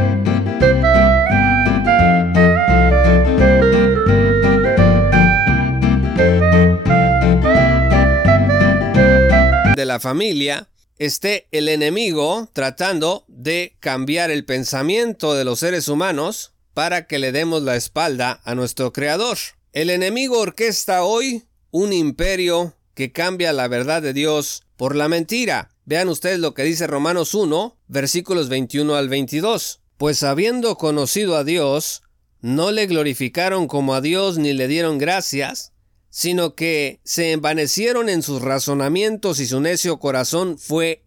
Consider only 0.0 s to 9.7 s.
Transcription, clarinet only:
0, 0, Header, 1, 2, 480
1, 0, Start_track
1, 0, Tempo, 347625
1, 833, Time_signature, 4, 2, 24, 8
1, 13452, End_track
2, 0, Start_track
2, 0, Title_t, "Clarinet"
2, 0, Program_c, 0, 71
2, 0, Note_on_c, 0, 72, 78
2, 362, Note_off_c, 0, 72, 0
2, 857, Note_on_c, 0, 72, 91
2, 982, Note_off_c, 0, 72, 0
2, 1153, Note_on_c, 0, 76, 98
2, 1746, Note_on_c, 0, 78, 74
2, 1767, Note_off_c, 0, 76, 0
2, 1815, Note_on_c, 0, 79, 103
2, 1836, Note_off_c, 0, 78, 0
2, 2284, Note_off_c, 0, 79, 0
2, 2583, Note_on_c, 0, 77, 95
2, 3020, Note_off_c, 0, 77, 0
2, 3256, Note_on_c, 0, 75, 93
2, 3539, Note_on_c, 0, 77, 95
2, 3559, Note_off_c, 0, 75, 0
2, 4011, Note_off_c, 0, 77, 0
2, 4018, Note_on_c, 0, 74, 92
2, 4458, Note_off_c, 0, 74, 0
2, 4693, Note_on_c, 0, 72, 92
2, 4954, Note_off_c, 0, 72, 0
2, 4990, Note_on_c, 0, 70, 84
2, 5424, Note_off_c, 0, 70, 0
2, 5458, Note_on_c, 0, 69, 76
2, 5631, Note_on_c, 0, 70, 92
2, 5652, Note_off_c, 0, 69, 0
2, 6420, Note_on_c, 0, 72, 77
2, 6441, Note_off_c, 0, 70, 0
2, 6597, Note_off_c, 0, 72, 0
2, 6606, Note_on_c, 0, 74, 91
2, 7046, Note_off_c, 0, 74, 0
2, 7074, Note_on_c, 0, 79, 85
2, 7789, Note_off_c, 0, 79, 0
2, 8542, Note_on_c, 0, 72, 77
2, 8666, Note_off_c, 0, 72, 0
2, 8848, Note_on_c, 0, 75, 81
2, 9274, Note_off_c, 0, 75, 0
2, 9522, Note_on_c, 0, 77, 89
2, 9946, Note_off_c, 0, 77, 0
2, 10280, Note_on_c, 0, 76, 88
2, 10952, Note_on_c, 0, 74, 83
2, 10972, Note_off_c, 0, 76, 0
2, 11412, Note_off_c, 0, 74, 0
2, 11428, Note_on_c, 0, 76, 90
2, 11551, Note_off_c, 0, 76, 0
2, 11718, Note_on_c, 0, 74, 86
2, 12149, Note_off_c, 0, 74, 0
2, 12390, Note_on_c, 0, 72, 93
2, 12820, Note_off_c, 0, 72, 0
2, 12871, Note_on_c, 0, 76, 93
2, 13124, Note_off_c, 0, 76, 0
2, 13148, Note_on_c, 0, 77, 88
2, 13348, Note_on_c, 0, 79, 105
2, 13369, Note_off_c, 0, 77, 0
2, 13452, Note_off_c, 0, 79, 0
2, 13452, End_track
0, 0, End_of_file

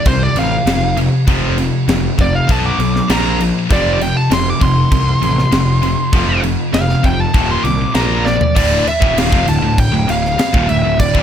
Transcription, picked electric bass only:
0, 0, Header, 1, 3, 480
1, 0, Start_track
1, 0, Key_signature, -1, "minor"
1, 0, Tempo, 607903
1, 1004, Time_signature, 4, 2, 24, 8
1, 8865, End_track
2, 0, Start_track
2, 0, Title_t, "Picked electric bass"
2, 0, Program_c, 0, 34
2, 45, Note_on_c, 0, 36, 85
2, 208, Note_off_c, 0, 36, 0
2, 280, Note_on_c, 0, 33, 82
2, 445, Note_off_c, 0, 33, 0
2, 519, Note_on_c, 0, 29, 90
2, 847, Note_off_c, 0, 29, 0
2, 1006, Note_on_c, 0, 29, 104
2, 1332, Note_off_c, 0, 29, 0
2, 1483, Note_on_c, 0, 29, 85
2, 1646, Note_off_c, 0, 29, 0
2, 1724, Note_on_c, 0, 29, 95
2, 1887, Note_off_c, 0, 29, 0
2, 1967, Note_on_c, 0, 35, 84
2, 2129, Note_off_c, 0, 35, 0
2, 2201, Note_on_c, 0, 35, 79
2, 2365, Note_off_c, 0, 35, 0
2, 2444, Note_on_c, 0, 34, 90
2, 2770, Note_off_c, 0, 34, 0
2, 2927, Note_on_c, 0, 29, 101
2, 3252, Note_off_c, 0, 29, 0
2, 3404, Note_on_c, 0, 29, 84
2, 3567, Note_off_c, 0, 29, 0
2, 3642, Note_on_c, 0, 29, 93
2, 3805, Note_off_c, 0, 29, 0
2, 3880, Note_on_c, 0, 36, 97
2, 4044, Note_off_c, 0, 36, 0
2, 4125, Note_on_c, 0, 33, 79
2, 4287, Note_off_c, 0, 33, 0
2, 4362, Note_on_c, 0, 29, 91
2, 4688, Note_off_c, 0, 29, 0
2, 4841, Note_on_c, 0, 29, 100
2, 5168, Note_off_c, 0, 29, 0
2, 5317, Note_on_c, 0, 29, 94
2, 5482, Note_off_c, 0, 29, 0
2, 5560, Note_on_c, 0, 29, 89
2, 5724, Note_off_c, 0, 29, 0
2, 5798, Note_on_c, 0, 27, 97
2, 5962, Note_off_c, 0, 27, 0
2, 6033, Note_on_c, 0, 36, 80
2, 6199, Note_off_c, 0, 36, 0
2, 6277, Note_on_c, 0, 34, 86
2, 6605, Note_off_c, 0, 34, 0
2, 6762, Note_on_c, 0, 26, 104
2, 6985, Note_off_c, 0, 26, 0
2, 7122, Note_on_c, 0, 27, 93
2, 7345, Note_off_c, 0, 27, 0
2, 7359, Note_on_c, 0, 29, 96
2, 7470, Note_off_c, 0, 29, 0
2, 7474, Note_on_c, 0, 26, 78
2, 7587, Note_off_c, 0, 26, 0
2, 7591, Note_on_c, 0, 26, 79
2, 7820, Note_off_c, 0, 26, 0
2, 7832, Note_on_c, 0, 26, 82
2, 7948, Note_off_c, 0, 26, 0
2, 7958, Note_on_c, 0, 26, 83
2, 8183, Note_off_c, 0, 26, 0
2, 8324, Note_on_c, 0, 27, 97
2, 8435, Note_off_c, 0, 27, 0
2, 8447, Note_on_c, 0, 26, 78
2, 8556, Note_off_c, 0, 26, 0
2, 8568, Note_on_c, 0, 26, 83
2, 8789, Note_off_c, 0, 26, 0
2, 8802, Note_on_c, 0, 26, 103
2, 8865, Note_off_c, 0, 26, 0
2, 8865, End_track
3, 0, Start_track
3, 0, Title_t, "Muted picked electric bass strokes"
3, 6999, Note_on_c, 9, 29, 43
3, 7078, Note_off_c, 9, 29, 0
3, 8205, Note_on_c, 9, 29, 39
3, 8284, Note_off_c, 9, 29, 0
3, 8865, End_track
0, 0, End_of_file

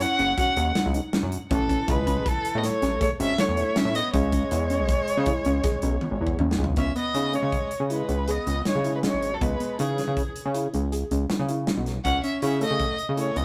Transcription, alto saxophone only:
0, 0, Header, 1, 2, 480
1, 0, Start_track
1, 0, Key_signature, 4, "minor"
1, 0, Tempo, 376412
1, 1924, Time_signature, 7, 2, 24, 8
1, 17144, End_track
2, 0, Start_track
2, 0, Title_t, "Alto saxophone"
2, 0, Program_c, 0, 65
2, 0, Note_on_c, 0, 61, 86
2, 466, Note_off_c, 0, 61, 0
2, 474, Note_on_c, 0, 61, 69
2, 925, Note_off_c, 0, 61, 0
2, 1920, Note_on_c, 0, 52, 72
2, 2399, Note_on_c, 0, 56, 79
2, 2418, Note_off_c, 0, 52, 0
2, 2881, Note_on_c, 0, 52, 71
2, 2900, Note_off_c, 0, 56, 0
2, 3280, Note_on_c, 0, 59, 60
2, 3299, Note_off_c, 0, 52, 0
2, 3357, Note_on_c, 0, 57, 76
2, 3376, Note_off_c, 0, 59, 0
2, 3838, Note_off_c, 0, 57, 0
2, 3847, Note_on_c, 0, 57, 82
2, 3953, Note_off_c, 0, 57, 0
2, 4075, Note_on_c, 0, 61, 82
2, 4320, Note_on_c, 0, 57, 77
2, 4339, Note_off_c, 0, 61, 0
2, 4786, Note_on_c, 0, 61, 77
2, 4805, Note_off_c, 0, 57, 0
2, 5041, Note_on_c, 0, 59, 70
2, 5060, Note_off_c, 0, 61, 0
2, 5265, Note_off_c, 0, 59, 0
2, 5272, Note_on_c, 0, 56, 76
2, 8102, Note_off_c, 0, 56, 0
2, 8643, Note_on_c, 0, 61, 77
2, 8860, Note_off_c, 0, 61, 0
2, 8867, Note_on_c, 0, 59, 71
2, 9355, Note_on_c, 0, 56, 78
2, 9374, Note_off_c, 0, 59, 0
2, 9836, Note_off_c, 0, 56, 0
2, 10092, Note_on_c, 0, 56, 66
2, 10567, Note_on_c, 0, 59, 65
2, 10586, Note_off_c, 0, 56, 0
2, 11044, Note_off_c, 0, 59, 0
2, 11051, Note_on_c, 0, 56, 61
2, 11382, Note_off_c, 0, 56, 0
2, 11412, Note_on_c, 0, 56, 55
2, 11464, Note_off_c, 0, 56, 0
2, 11538, Note_on_c, 0, 56, 71
2, 11890, Note_on_c, 0, 54, 58
2, 11910, Note_off_c, 0, 56, 0
2, 12012, Note_on_c, 0, 56, 68
2, 12031, Note_off_c, 0, 54, 0
2, 12488, Note_off_c, 0, 56, 0
2, 12495, Note_on_c, 0, 52, 51
2, 13160, Note_off_c, 0, 52, 0
2, 15364, Note_on_c, 0, 61, 79
2, 15588, Note_off_c, 0, 61, 0
2, 15601, Note_on_c, 0, 61, 73
2, 15827, Note_off_c, 0, 61, 0
2, 15852, Note_on_c, 0, 61, 78
2, 16072, Note_off_c, 0, 61, 0
2, 16081, Note_on_c, 0, 57, 79
2, 16530, Note_off_c, 0, 57, 0
2, 16792, Note_on_c, 0, 57, 63
2, 17024, Note_on_c, 0, 59, 71
2, 17044, Note_off_c, 0, 57, 0
2, 17144, Note_off_c, 0, 59, 0
2, 17144, End_track
0, 0, End_of_file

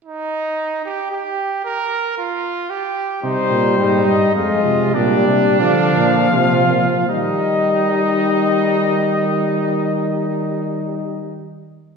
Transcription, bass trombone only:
0, 0, Header, 1, 2, 480
1, 0, Start_track
1, 0, Key_signature, -3, "major"
1, 0, Tempo, 534759
1, 35, Time_signature, 3, 2, 24, 8
1, 3395, Tempo, 586510
1, 4355, Tempo, 649351
1, 4835, Tempo, 705053
1, 5315, Tempo, 782269
1, 5795, Tempo, 823045
1, 8634, End_track
2, 0, Start_track
2, 0, Title_t, "Bass trombone"
2, 0, Program_c, 0, 57
2, 2900, Note_on_c, 0, 48, 75
2, 3010, Note_off_c, 0, 48, 0
2, 3143, Note_on_c, 0, 46, 70
2, 3384, Note_off_c, 0, 46, 0
2, 3389, Note_on_c, 0, 44, 69
2, 3621, Note_on_c, 0, 43, 66
2, 3633, Note_off_c, 0, 44, 0
2, 3853, Note_off_c, 0, 43, 0
2, 3858, Note_on_c, 0, 41, 71
2, 4098, Note_off_c, 0, 41, 0
2, 4103, Note_on_c, 0, 48, 75
2, 4349, Note_off_c, 0, 48, 0
2, 4355, Note_on_c, 0, 46, 84
2, 4585, Note_off_c, 0, 46, 0
2, 4590, Note_on_c, 0, 48, 76
2, 4700, Note_off_c, 0, 48, 0
2, 4835, Note_on_c, 0, 50, 73
2, 5065, Note_off_c, 0, 50, 0
2, 5074, Note_on_c, 0, 46, 75
2, 5312, Note_off_c, 0, 46, 0
2, 5319, Note_on_c, 0, 48, 70
2, 5545, Note_off_c, 0, 48, 0
2, 5551, Note_on_c, 0, 46, 75
2, 5650, Note_off_c, 0, 46, 0
2, 5797, Note_on_c, 0, 51, 69
2, 8271, Note_off_c, 0, 51, 0
2, 8634, End_track
0, 0, End_of_file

